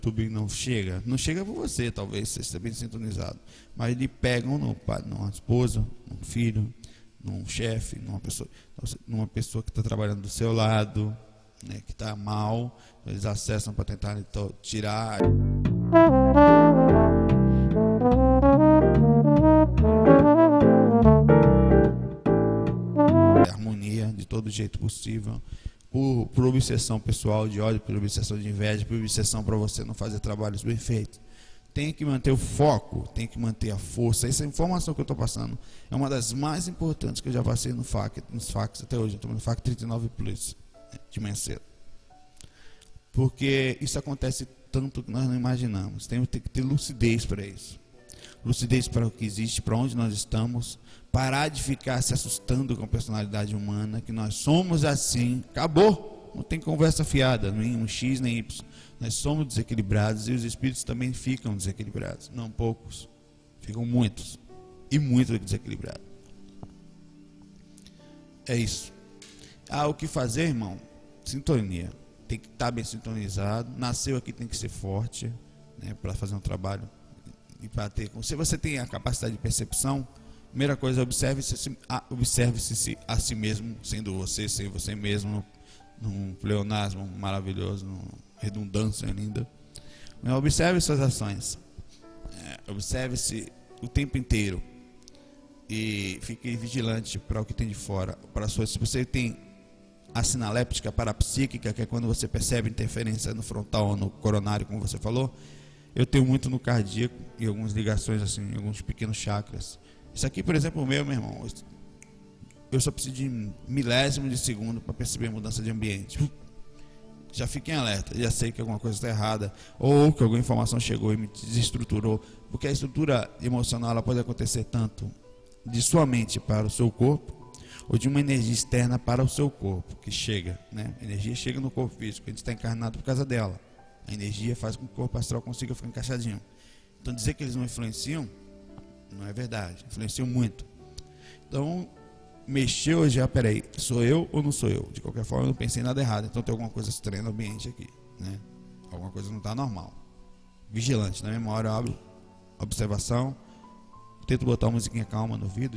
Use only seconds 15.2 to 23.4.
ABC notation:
X:1
M:4/4
L:1/8
Q:"Swing" 1/4=145
K:C
V:1 name="Upright piano"
z6 [E,A,DG]2 | [E,A,DG]4- [E,A,DG] z3 | z [F,_B,_EG] z4 z [=E,A,DG] | z2 [E,A,DG] z2 [E,DA_B]2 [E,A,DG] |
z2 [E,A,DG]2 z3 [D,G,CE] |]
V:2 name="Trombone"
z3 E C D2 C | A, z3 A, B, C _D | _E G, _B, D ^D ^F, A, _D | (3D E D C _B, A, z3 |
z4 z D E F |]
V:3 name="Upright bass" clef=bass
G,,,2 _B,,,2 C,,2 A,,,2 | F,,,2 C,,2 A,,,2 B,,,2 | C,,2 D,,2 B,,,2 ^D,,2 | _B,,2 A,,2 D,,2 C,,2 |
B,,, z A,,,2 _B,,,2 G,,,2 |]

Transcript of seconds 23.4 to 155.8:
a harmonia de todo jeito possível por, por obsessão pessoal de ódio, por obsessão de inveja, por obsessão para você não fazer trabalhos bem feitos. Tem que manter o foco, tem que manter a força. Essa informação que eu estou passando é uma das mais importantes que eu já passei no FAC, nos FACs até hoje. estou no FAC 39 Plus, né, de manhã cedo. Porque isso acontece tanto que nós não imaginamos. Temos que ter lucidez para isso. Lucidez para o que existe, para onde nós estamos, parar de ficar se assustando com a personalidade humana, que nós somos assim, acabou. não tem conversa fiada, nem um X nem Y. Nós somos desequilibrados e os espíritos também ficam desequilibrados. Não poucos, ficam muitos. E muito desequilibrados. É isso. Ah, o que fazer, irmão? Sintonia. Tem que estar bem sintonizado. Nasceu aqui, tem que ser forte né, para fazer um trabalho. E para ter. Se você tem a capacidade de percepção, primeira coisa, observe-se observe -se a si mesmo, sendo você, sem você mesmo, num pleonasmo maravilhoso, numa redundância linda. observe suas ações. É, observe-se o tempo inteiro e fique vigilante para o que tem de fora. Para sua, se você tem a sinaléptica parapsíquica, que é quando você percebe interferência no frontal ou no coronário, como você falou, eu tenho muito no cardíaco e algumas ligações assim, alguns pequenos chakras. Isso aqui, por exemplo, o meu, meu irmão, eu só preciso de milésimo de segundo para perceber a mudança de ambiente. Já fiquei em alerta, já sei que alguma coisa está errada, ou que alguma informação chegou e me desestruturou, porque a estrutura emocional ela pode acontecer tanto de sua mente para o seu corpo ou de uma energia externa para o seu corpo que chega, né? A energia chega no corpo físico, a gente está encarnado por causa dela. A energia faz com que o corpo astral consiga ficar encaixadinho. Então dizer que eles não influenciam não é verdade, influenciam muito. Então mexeu já, peraí, sou eu ou não sou eu? De qualquer forma, eu não pensei nada errado, então tem alguma coisa estranha no ambiente aqui, né? Alguma coisa não está normal. Vigilante, na memória, abre observação tento botar uma musiquinha calma no ouvido,